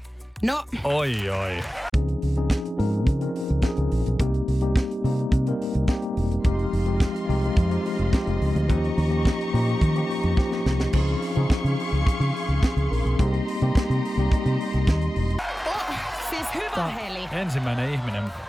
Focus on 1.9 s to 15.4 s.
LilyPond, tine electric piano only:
\new Staff \with { instrumentName = "Tine electric piano" } { \time 4/4 \key des \lydian \tempo 4 = 107 << { r1 | r1 | r1 | r1 |
r2. <c' aes'>8 <des' bes'>16 <c' aes'>16~ | <c' aes'>16 r2. r8. | } \\ { <f c' des' ees' aes'>8 r16 <f c' des' ees' aes'>8 r16 <f c' des' ees' bes'>8 r16 <f c' des' ees' bes'>8 r16 <f c' des' ees' aes'>8. r16 | <g bes c' ees' g'>8 r16 <g bes c' ees' g'>8 r16 <g bes c' ees' g'>8 r16 <g bes c' ees' bes'>8 r16 <g bes c' ees' g'>8. r16 | <f aes c' ees' g'>8 r16 <f aes c' ees' g'>8 r16 <f aes c' ees' g'>8 r16 <f aes c' ees' g'>8 r16 <f aes c' ees' g'>8. r16 | <f bes des' ees' g'>8 r16 <f bes des' ees' g'>8 r16 <f bes des' ees' g'>8 r16 <f bes des' ees' g'>8 r16 <f bes des' ees' g'>8. r16 |
<f c' des' ees' aes'>8 r16 <f c' des' ees' aes'>4~ <f c' des' ees' aes'>16 r2 | <g bes c' ees' g'>8 r16 <g bes c' ees' g'>8. r16 <g bes c' ees' g'>4~ <g bes c' ees' g'>16 r4 | } >> }